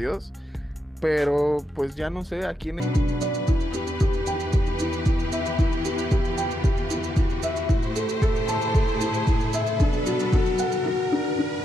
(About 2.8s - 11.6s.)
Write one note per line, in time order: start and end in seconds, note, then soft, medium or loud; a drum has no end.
2.80 3.46 B2 medium
2.80 3.46 F#3 medium
2.80 2.95 D4 medium
2.80 3.46 D4 medium
2.80 3.51 F#4 medium
2.80 7.65 B4 medium
2.80 3.51 F#5 medium
2.80 riser medium
2.80 shaker soft
2.95 3.11 D4 medium
2.95 kick medium
2.95 shaker soft
3.08 shaker soft
3.21 3.47 D5 medium
3.21 shaker medium
3.34 shaker soft
3.47 7.65 E2 medium
3.47 7.65 E3 medium
3.47 3.73 E4 medium
3.47 7.65 G4 medium
3.47 kick loud
3.47 shaker soft
3.61 shaker soft
3.74 3.99 G4 medium
3.74 shaker medium
3.87 shaker soft
4.00 4.26 G4 loud
4.00 kick medium
4.00 shaker soft
4.14 shaker soft
4.27 4.42 G5 medium
4.27 shaker medium
4.40 shaker soft
4.53 4.79 G4 medium
4.53 kick loud
4.53 shaker soft
4.66 shaker soft
4.79 5.05 E4 medium
4.79 shaker medium
4.93 shaker soft
5.06 5.21 E4 medium
5.06 kick loud
5.06 shaker soft
5.19 shaker soft
5.32 5.58 E5 medium
5.32 shaker medium
5.46 shaker soft
5.59 5.84 E4 medium
5.59 kick medium
5.59 shaker soft
5.72 shaker soft
5.85 6.10 G4 medium
5.85 shaker medium
5.99 shaker soft
6.11 6.37 G4 loud
6.11 kick medium
6.11 shaker soft
6.25 shaker soft
6.38 6.53 G5 medium
6.38 shaker medium
6.51 shaker soft
6.64 6.89 G4 medium
6.64 kick loud
6.64 shaker soft
6.77 shaker soft
6.90 7.15 E4 medium
6.90 shaker medium
7.04 shaker soft
7.17 7.32 E4 medium
7.17 kick medium
7.17 shaker soft
7.30 shaker soft
7.43 7.68 E5 medium
7.43 shaker medium
7.56 shaker soft
7.68 9.77 A2 medium
7.68 9.77 A3 medium
7.68 9.77 E4 medium
7.68 7.94 E4 medium
7.68 9.77 C5 medium
7.68 kick medium
7.68 shaker soft
7.83 shaker soft
7.96 8.21 A4 medium
7.96 shaker medium
8.09 shaker soft
8.22 8.47 A4 loud
8.22 kick medium
8.22 shaker soft
8.36 shaker soft
8.49 8.64 A5 medium
8.49 shaker medium
8.62 shaker soft
8.75 9.00 A4 medium
8.75 kick loud
8.75 shaker soft
8.88 shaker soft
9.01 9.26 E4 medium
9.01 shaker medium
9.14 shaker soft
9.27 9.43 E4 medium
9.27 kick loud
9.27 shaker soft
9.40 shaker soft
9.53 9.79 E5 medium
9.53 shaker medium
9.67 shaker soft
9.80 10.84 B2 medium
9.80 10.84 F#3 medium
9.80 10.84 D4 medium
9.80 10.05 D4 medium
9.80 10.84 B4 medium
9.80 kick loud
9.80 shaker soft
9.93 shaker soft
10.06 10.32 F#4 medium
10.06 shaker medium
10.20 shaker soft
10.33 10.58 F#4 loud
10.33 kick loud
10.33 shaker soft
10.46 shaker soft
10.59 10.74 F#5 medium
10.59 shaker medium
10.72 shaker soft
10.86 11.11 F#4 medium
11.12 11.37 D4 medium
11.39 11.53 D4 medium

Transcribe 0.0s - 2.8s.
Dios, pero pues ya no sé a quién